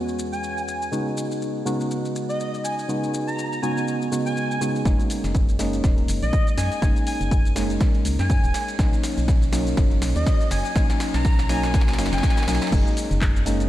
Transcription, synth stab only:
Already playing: E2 G#3 B3 C#4 F#4
0.91 C#3 G#3 B3 D#4 F#4
1.65 C#3 G#3 B3 D#4 F#4
2.88 C#3 G#3 B3 D#4 F#4
3.62 C#3 G#3 B3 D#4 F#4
4.11 C#3 G#3 B3 D#4 F#4
4.61 C#3 G#3 B3 D#4 F#4
4.85 G#3 A#3 C#4 D#4
5.59 G#3 A#3 C#4 D#4
6.82 G#3 A#3 C#4 D#4
7.55 G#3 A#3 C#4 D#4
8.78 F#3 A#3 C#4 D#4
9.52 F#3 A#3 C#4 D#4
10.75 F#3 A#3 C#4 D#4
11.49 F#3 A#3 C#4 D#4
11.98 F#3 A#3 C#4 D#4
12.47 F#3 A#3 C#4 D#4
12.72 G#3 A#3 C#4 D#4
13.46 G#3 A#3 C#4 D#4

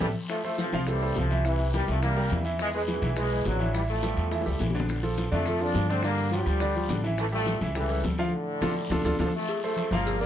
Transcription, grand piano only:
0.00 E4 G4 A4
0.44 A3 A4 C5
0.73 F3 F4 F5
0.87 A3 A4 C5
1.02 A3 A4 C5
1.31 E3 E4 E5
1.45 E3 E4 E5
1.74 G3 G4 A#4
2.02 E3 E4 E5
2.17 G3 G4 A#4
2.31 E3 E4 E5
2.45 E3 E4 E5
2.74 G#3 G#4 B4
3.02 E3 E4 E5
3.16 G#3 G#4 B4
3.31 G#3 G#4 B4
3.60 E3 E4 E5
3.73 E3 E4 E5
4.03 G3 G4 A4
4.32 E3 E4 E5
4.46 G3 G4 A4
4.60 E3 E4 E5
4.75 D3 D4 D5
5.03 F3 F4 A4
5.31 D3 D4 D5
5.46 F3 F4 A4
5.60 F3 F4 A4
5.89 D3 D4 D5
6.03 D3 D4 D5
6.33 F3 F4 G4
6.61 D3 D4 D5
6.75 F3 F4 G4
6.89 D3 D4 D5
7.04 E3 E4 E5
7.32 G3 G4 A4
7.62 E3 E4 E5
7.76 G3 G4 A4
7.89 G3 G4 A4
8.19 F3 F4 F5
8.62 D4 F4 A4
8.91 D4 F4 A4
9.05 D4 F4 A4
9.20 D4 F4 A4
9.63 A3 A4 C5
9.92 F3 F4 F5
10.21 A#3 A#4 D5

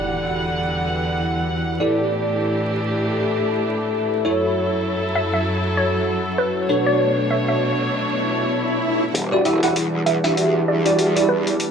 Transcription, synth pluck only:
5.16 E5
5.34 E5
5.77 C#5
6.38 B4
6.86 D5
7.31 E5
7.48 E5
10.06 E5
10.24 E5
10.68 D5
11.29 B4

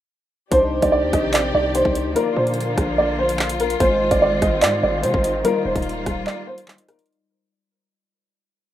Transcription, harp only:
0.51 D4 D#4 C5
1.53 D4 D#4 G4
2.14 A#3 F4 D5
3.80 G#3 F4 C5
5.03 G#3 F4 C5
5.43 G3 D#4 F4
6.67 G3 D#4 F4

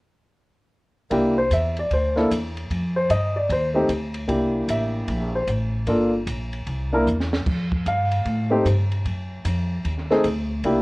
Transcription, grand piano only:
1.11 A#3 D4 E4 G4
1.38 C5
1.53 E5
1.79 D5
1.93 C5
2.16 A#3 D4 E4 A4
2.96 C5
3.11 D#5
3.36 D5
3.52 C5
3.74 A3 C4 D#4 G4
4.28 A#3 D4 E4 G4
4.70 E5
5.35 C5
5.87 A#3 D4 F4 A4
6.92 A#3 D4 E4 A#4
7.88 F5
8.51 A3 C4 D#4 G4 C5
10.11 A3 C4 D#4 G#4
10.64 A#3 D4 E4 G4

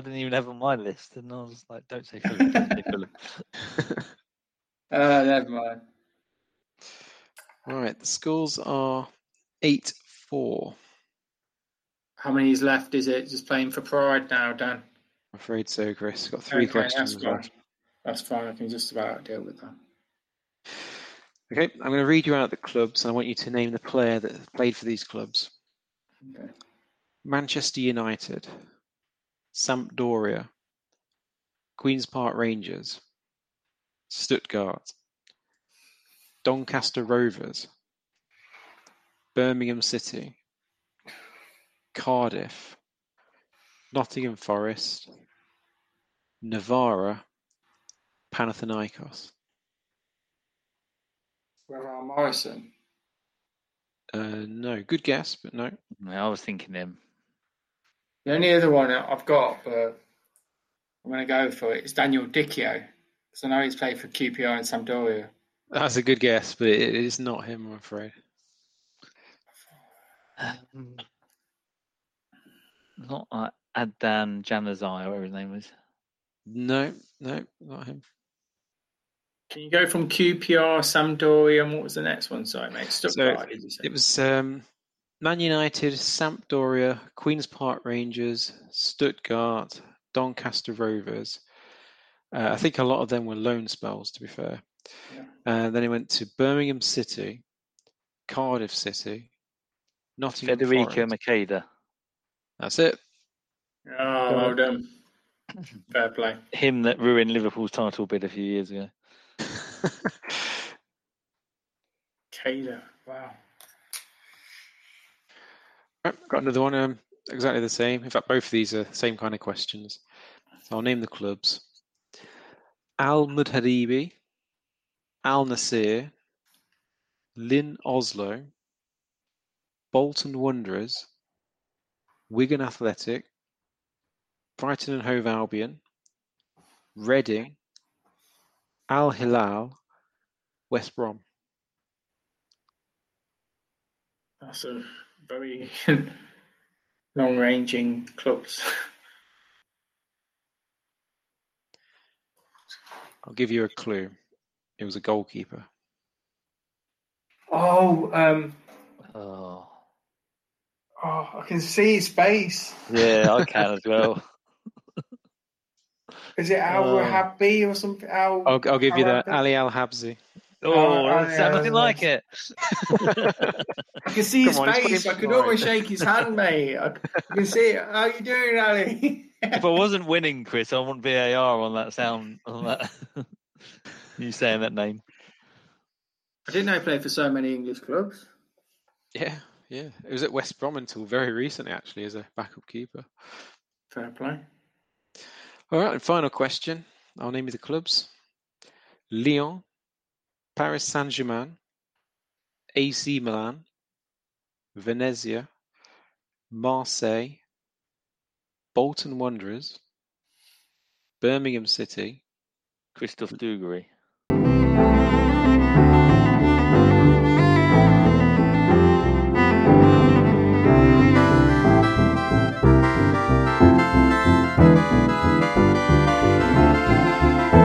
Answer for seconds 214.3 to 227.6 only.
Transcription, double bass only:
Already playing: G1
214.45 C2
214.78 C2
215.11 C2
215.43 C2
215.76 D2
216.08 A1
216.40 D2
216.73 G1
217.05 D2
217.38 G1
217.71 A1
218.04 E1
218.38 A1
218.69 F2
219.02 C2
219.35 F2
219.68 G1
220.00 G1
220.33 G1
220.65 C2
220.97 G1
221.30 C2
221.64 A1
221.97 E1
222.31 A1
222.63 C2
222.95 G1
223.29 C2
223.61 F2
223.93 C2
224.25 F2
224.57 E2
224.91 B1
225.23 E2
225.56 G1
225.89 D2
226.22 G1
226.39 C2
226.56 D2
226.88 A1
227.21 D2
227.53 E2

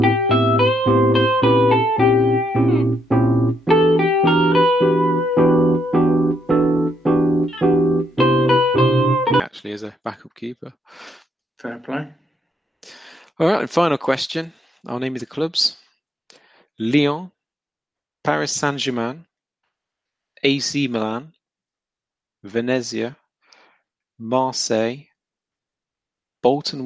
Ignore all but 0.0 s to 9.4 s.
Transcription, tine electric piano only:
Already playing: E4 G4
0.29 A2 B3 C4 E4 G4
0.86 A2 B3 C4 E4 G4
1.42 A#2 C4 C#4 E4 G4
1.98 A#2 C4 C#4 E4 G4
2.54 A#2 C4 C#4 E4 G4
3.10 A#2 C4 C#4 E4 G4
3.67 E3 B3 D4 F#4 G4
4.23 E3 B3 D4 F#4 G4
4.80 E3 B3 D4 F#4 G4
5.37 E3 B3 D4 F#4 G4
5.93 E3 B3 D4 F#4 G4
6.49 E3 B3 D4 F#4 A4
7.05 E3 B3 D4 F#4 G4
7.61 E3 B3 D4 F#4 G4
8.17 C3 B3 D4 E4 G4
8.74 B2 C3 D4 E4 G4
9.30 C3 B3 D4 E4 G4

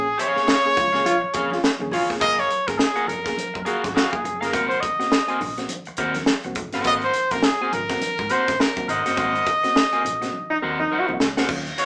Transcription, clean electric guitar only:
0.18 G#4 C#5 F5
0.47 G#4 C#5 F5
0.76 muted clean electric guitar stroke
0.93 G#4 C#5 F5
1.05 muted clean electric guitar stroke
1.21 muted clean electric guitar stroke
1.34 G#4 C#5 F5
1.51 muted clean electric guitar stroke
1.80 muted clean electric guitar stroke
1.92 G#4 C#5 F5
2.10 muted clean electric guitar stroke
2.20 G#4 A#4 F5
2.67 muted clean electric guitar stroke
2.79 muted clean electric guitar stroke
2.96 G#4 A#4 F#5
3.07 muted clean electric guitar stroke
3.24 muted clean electric guitar stroke
3.54 muted clean electric guitar stroke
3.65 G#4 A#4 F5
3.84 muted clean electric guitar stroke
3.95 G#4 A#4 F5
4.24 muted clean electric guitar stroke
4.41 G#4 A#4 F5
4.53 A#4 C5 F#5
5.00 muted clean electric guitar stroke
5.12 muted clean electric guitar stroke
5.28 A#4 C5 G#5
5.41 muted clean electric guitar stroke
5.58 muted clean electric guitar stroke
5.87 muted clean electric guitar stroke
5.98 A#4 C5 F#5
6.16 muted clean electric guitar stroke
6.27 muted clean electric guitar stroke
6.45 muted clean electric guitar stroke
6.74 A#4 C5 F#5
6.85 A4 B4 F5
6.96 A#4 C5 F#5
7.32 muted clean electric guitar stroke
7.44 muted clean electric guitar stroke
7.62 A#4 C5 G#5
7.73 muted clean electric guitar stroke
7.91 muted clean electric guitar stroke
8.19 muted clean electric guitar stroke
8.31 A#4 C5 F#5
8.49 muted clean electric guitar stroke
8.60 muted clean electric guitar stroke
8.77 muted clean electric guitar stroke
8.88 A#4 C5 F#5
9.06 A#4 C5 F#5
9.17 A#4 C5 F#5
9.63 muted clean electric guitar stroke
9.75 muted clean electric guitar stroke
9.93 A#4 C5 G#5
10.04 muted clean electric guitar stroke
10.22 muted clean electric guitar stroke
10.51 muted clean electric guitar stroke
10.62 A#4 C5 F#5
10.81 muted clean electric guitar stroke
10.92 A#4 C5 F#5
11.20 muted clean electric guitar stroke
11.37 A#4 C5 F#5
11.78 F#4 C#5 F5

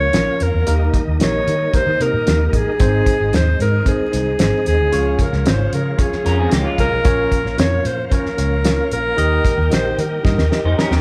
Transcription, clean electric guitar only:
6.26 C#4 A#4
6.39 C4 G#4
6.52 A#3 G4
6.65 G#3 F4
10.65 D#4 C5
10.78 C#4 A#4
10.92 A#3 G4

